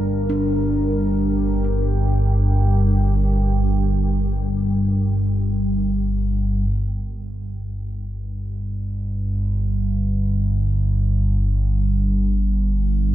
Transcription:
0.00 6.67 G1 medium
0.00 6.67 G2 medium
0.00 6.68 G3 medium
0.00 6.67 D4 medium
0.00 0.47 A4 medium
0.00 6.69 A#4 medium
0.20 6.67 G4 medium
0.30 5.73 D4 soft
6.68 13.14 G1 medium
6.68 13.14 G2 medium

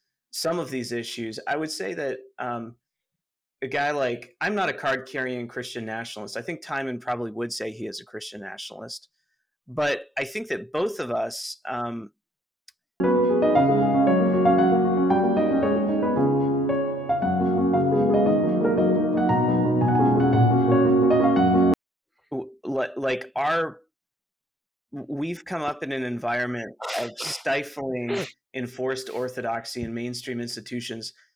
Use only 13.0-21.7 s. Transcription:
13.04 13.15 B3 soft
13.04 13.42 B4 medium
13.17 13.37 B3 soft
13.29 13.50 G#4 soft
13.42 13.55 D#4 soft
13.42 13.55 D#5 medium
13.55 14.05 C#3 soft
13.55 14.07 F5 medium
13.69 13.89 G#3 soft
13.82 14.02 G#4 soft
13.94 14.07 C#4 soft
14.07 14.57 F#3 soft
14.07 14.45 C#5 medium
14.20 14.40 A#3 soft
14.33 14.53 F#4 soft
14.45 14.66 C#4 soft
14.45 14.58 F5 medium
14.58 15.09 F#3 soft
14.58 15.10 F#5 medium
14.72 14.92 A#3 soft
14.84 15.05 F#4 soft
14.97 15.10 C#4 soft
15.10 15.61 G3 medium
15.10 15.36 G5 medium
15.23 15.44 A#3 soft
15.37 15.57 D#4 soft
15.37 15.63 D#5 medium
15.51 15.63 C#4 soft
15.63 15.74 G#3 soft
15.63 16.02 C#5 medium
15.75 15.97 G#3 soft
15.89 16.10 D#4 soft
16.02 16.16 B3 soft
16.02 16.16 B4 medium
16.16 16.54 C#3 soft
16.16 16.59 C#4 soft
16.16 16.59 F4 soft
16.16 16.69 G#4 soft
16.69 17.09 C#5 medium
17.09 17.23 F5 medium
17.22 17.39 F#2 soft
17.22 17.74 F#5 medium
17.39 17.55 A#3 soft
17.39 17.56 C#4 soft
17.39 17.56 F#4 soft
17.57 17.73 A#3 soft
17.57 17.73 C#4 soft
17.57 17.73 F#4 soft
17.73 17.91 C#3 soft
17.73 18.13 F5 medium
17.91 18.07 G#3 soft
17.91 18.07 B3 soft
17.91 18.08 G#4 soft
18.09 18.25 G#3 soft
18.09 18.25 B3 soft
18.09 18.25 G#4 soft
18.14 18.24 D#5 medium
18.26 18.43 D#3 soft
18.26 18.65 D#5 medium
18.43 18.59 F#3 soft
18.43 18.59 A#3 soft
18.43 18.59 D#4 soft
18.60 18.76 F#3 soft
18.60 18.77 A#3 soft
18.60 18.77 D#4 soft
18.65 18.78 A#4 soft
18.78 18.94 F#3 soft
18.78 18.94 A#3 soft
18.78 18.94 D#4 soft
18.78 19.17 D#5 medium
18.95 19.11 F#3 soft
18.95 19.11 A#3 soft
18.95 19.12 D#4 soft
19.14 19.29 F#3 soft
19.14 19.29 A#3 soft
19.14 19.29 D#4 soft
19.14 19.30 F#5 medium
19.29 19.47 B2 soft
19.29 19.81 A#5 medium
19.47 19.63 F#3 soft
19.47 19.63 B3 soft
19.47 19.63 D#4 soft
19.64 19.80 F#3 soft
19.64 19.80 B3 soft
19.64 19.81 D#4 soft
19.81 19.98 B2 soft
19.81 19.88 G#5 medium
19.88 19.96 F#5 medium
19.95 20.20 G#5 medium
19.99 20.14 G#3 soft
19.99 20.15 C#4 soft
19.99 20.15 F4 soft
20.16 20.31 G#3 soft
20.16 20.32 C#4 soft
20.16 20.32 F4 soft
20.20 20.31 F#5 medium
20.33 20.50 A#2 soft
20.33 20.72 F#5 medium
20.50 20.66 A#3 soft
20.50 20.66 C#4 soft
20.50 20.66 F#4 soft
20.67 20.83 A#3 soft
20.67 20.83 C#4 soft
20.67 20.84 F#4 soft
20.72 20.85 C#5 medium
20.84 21.00 A#3 soft
20.84 21.00 C#4 soft
20.84 21.01 F#4 soft
21.02 21.17 A#3 soft
21.02 21.18 C#4 soft
21.02 21.18 F#4 soft
21.10 21.24 D#5 medium
21.20 21.35 A#3 soft
21.20 21.35 C#4 soft
21.20 21.35 F#4 soft
21.24 21.37 F5 medium
21.36 21.53 F#2 soft
21.36 21.74 F#5 medium
21.53 21.69 A#3 soft
21.53 21.69 C#4 soft
21.53 21.70 F#4 soft

